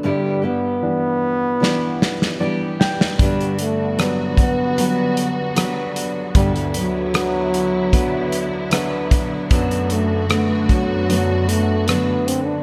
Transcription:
<<
  \new Staff \with { instrumentName = "Steel-string acoustic guitar" } { \time 4/4 \key g \major \tempo 4 = 76 <g, d g b e' g'>8 <g b e' g'>4. <g b e' g'>4 <g b e' g'>4 | <g, d b d' b'>2 <fis b d' b'>4 <fis b d' b'>4 | <g, d b d' b'>8 <fis b d' b'>4. <fis b d' b'>4 <fis b d' b'>4 | <fis b d' a'>2 <fis b d' a'>4 <fis b d' a'>4 | }
  \new Staff \with { instrumentName = "String section" } { \time 4/4 \key g \major << { r1 | fis'1 | e'1 | <fis, a fis'>1 | } \\ { r1 | <d b>1~ | <d b>1~ | <d b>1 | } >> }
  \new Staff \with { instrumentName = "Trombone" } { \time 4/4 \key g \major g8 b2. r8 | g8 a8 b8 b2 r8 | g8 fis2. r8 | b8 a8 a8 fis4 a8 b8 c'16 d'16 | }
  \new Staff \with { instrumentName = "Grand piano" } { \time 4/4 \key g \major r2. d''8 g''8 | r1 | r1 | r1 | }
  \new Staff \with { instrumentName = "Grand piano" } { \clef bass \time 4/4 \key g \major g,4 <e g d'>4 <e g d'>4 <e g d'>4 | g,4 <fis g b>4 <fis g b>4 <fis g b>4 | d,4 <d fis b>4 <d fis b>4 <d fis b>4 | fis,4 <d a b>4 <d a b>4 <d a b>4 | }
  \new DrumStaff \with { instrumentName = "Drums" } \drummode { \time 4/4 r4 r4 sn8 sn16 sn16 r8 sn16 sn16 | <hh bd>16 hh16 hh8 <hh ss>8 <hh bd>8 hh8 hh8 <hh ss>8 hh8 | <hh bd>16 hh16 hh8 <hh ss>8 hh8 <hh bd>8 hh8 <hh ss>8 <hh bd ss>8 | <hh bd>16 hh16 hh8 <hh ss>8 <hh bd>8 hh8 hh8 <hh ss>8 hh8 | }
>>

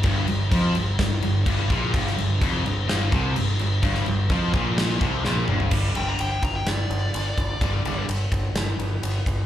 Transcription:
<<
  \new Staff \with { instrumentName = "Lead electric guitar" } { \time 4/4 \key g \minor \tempo 4 = 127 r1 | r1 | r1 | r8 g''16 bes''16 g''16 g''16 bes''16 g''16 d''2~ |
d''4 r2. | }
  \new Staff \with { instrumentName = "Distorted electric guitar" } { \clef bass \time 4/4 \key g \minor g,8 g,8 f8 g,8 g,8 g,8 g,8 bes,8 | g,8 g,8 f,8 g,8 g,8 c8 g,8 g,8 | g,8 g,8 f8 bes,4 c8 bes,8 g,8 | <g, d g>8 <g, d g>8 r2. |
<g, d g>8 <g, d g>8 r2. | }
  \new Staff \with { instrumentName = "Distorted electric guitar" } { \clef bass \time 4/4 \key g \minor g,8 g,8 f8 g,8 g,8 g,8 g,8 bes,8 | g,8 g,8 f,8 g,8 g,8 c8 g,8 g,8 | g,8 g,8 f8 bes,4 c8 bes,8 g,8 | r1 |
r1 | }
  \new Staff \with { instrumentName = "Overdriven electric guitar" } { \clef bass \time 4/4 \key g \minor g,8 g,8 f8 g,8 g,8 g,8 g,8 bes,8 | g,8 g,8 f,8 g,8 g,8 c8 g,8 g,8 | g,8 g,8 f8 bes,4 c8 bes,8 g,8 | <g, d g>8 <g, d g>8 r2. |
<g, d g>8 <g, d g>8 r2. | }
  \new Staff \with { instrumentName = "Picked electric bass" } { \clef bass \time 4/4 \key g \minor g,,8 g,,8 f,8 g,,8 g,,8 g,,8 g,,8 bes,,8 | g,,8 g,,8 f,,8 g,,8 g,,8 c,8 g,,8 g,,8 | g,,8 g,,8 f,8 bes,,4 c,8 bes,,8 g,,8 | g,,8 g,,8 g,,8 g,,8 g,,8 g,,8 g,,8 g,,8 |
g,,8 g,,8 g,,8 g,,8 g,,8 g,,8 g,,8 g,,8 | }
  \new DrumStaff \with { instrumentName = "Drums" } \drummode { \time 4/4 <cymc bd>8 cymc8 <cymc bd>8 cymc8 <cymc bd sn>8 cymc8 <cymc bd>8 <cymc bd>8 | <cymc bd>16 sn16 cymc8 <cymc bd>8 cymc8 <cymc sn>8 <cymc bd>8 cymc8 cymc8 | <cymc bd>16 sn16 cymc8 <cymc bd>8 <cymc bd>8 <cymc sn>8 <cymc bd>8 sn16 tommh16 toml16 tomfh16 | <cymc bd>8 cymr8 cymr8 <bd cymr>8 <cymr sn>8 cymr8 cymr8 <bd cymr>8 |
<bd cymr>8 cymr8 cymr8 <bd cymr>8 <cymr sn>8 cymr8 cymr8 <bd cymr>8 | }
>>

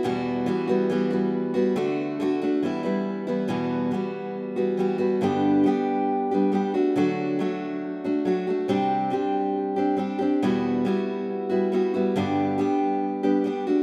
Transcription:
\new Staff \with { instrumentName = "Steel-string acoustic guitar" } { \time 4/4 \key e \minor \tempo 4 = 139 <e, b, e g b fis'>4 <e g b fis'>8 <e g b fis'>8 <e g b fis'>8 <e g b fis'>4 <e g b fis'>8 | <d a d' fis'>4 <d a d' fis'>8 <a d' fis'>8 <e g b e'>8 <e g b e'>4 <e g b e'>8 | <e, b, e g b fis'>4 <e g b fis'>4. <e g b fis'>8 <e g b fis'>8 <e g b fis'>8 | <g, d g b d' g'>4 <g b d' g'>4. <g b d' g'>8 <g b d' g'>8 <a d' fis'>8 |
<d fis a d' fis'>4 <fis a d' fis'>4. <a d' fis'>8 <fis a d' fis'>8 <a d' fis'>8 | <c g c' d' g'>4 <g c' d' g'>4. <c' d' g'>8 <g c' d' g'>8 <c' d' g'>8 | <e, b, g b e' fis'>4 <g b e' fis'>4. <g b e' fis'>8 <g b e' fis'>8 <g b e' fis'>8 | <g, d g b d' g'>4 <g b d' g'>4. <g b d' g'>8 <g b d' g'>8 <a d' fis'>8 | }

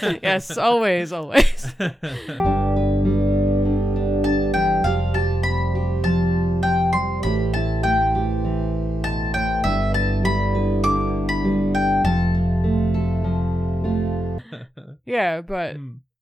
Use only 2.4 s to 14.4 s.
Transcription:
<<
  \new Staff \with { instrumentName = "Mandolin" } { \time 4/4 \key f \lydian \tempo 4 = 100 g'8 r2 r8 a''8 g''8 | f''8 a''8 b''4 a''4 g''8 c'''8 | b''8 a''8 g''2 a''8 g''8 | e''8 a''8 b''4 d'''8. b''8. g''8 |
a''2. r4 | }
  \new Staff \with { instrumentName = "Nylon-string guitar" } { \time 4/4 \key f \lydian << { d'8 b'2 d'4. | <f' g'>8 g'4 g'2~ g'8 | <e' g'>8 e'4 g'2~ g'8 | <e' b'>8 b'4 b'4. b'4 |
<c' f' a'>8 f'4 a'4. f'4 | } \\ { g,4 g4 d4 d8 e8 | f4 c'4 f4 f8 g8 | a,4 a4 e4 b,8 a,8 | g,4 g4 d4 g4 |
f4 a4 f4 a4 | } >> }
  \new Staff \with { instrumentName = "Harmonium" } { \time 4/4 \key f \lydian <b g'>1 | <g' c''>1~ | <g' c''>1 | <b e'>1 |
<a f'>1 | }
  \new Staff \with { instrumentName = "Harmonium" } { \clef bass \time 4/4 \key f \lydian <d g>1 | <f g>1 | <e a>1 | <d g>1 |
<c f>1 | }
  \new Staff \with { instrumentName = "Fingered electric bass" } { \clef bass \time 4/4 \key f \lydian g,,1 | f,,1 | a,,1 | g,,1 |
f,,1 | }
>>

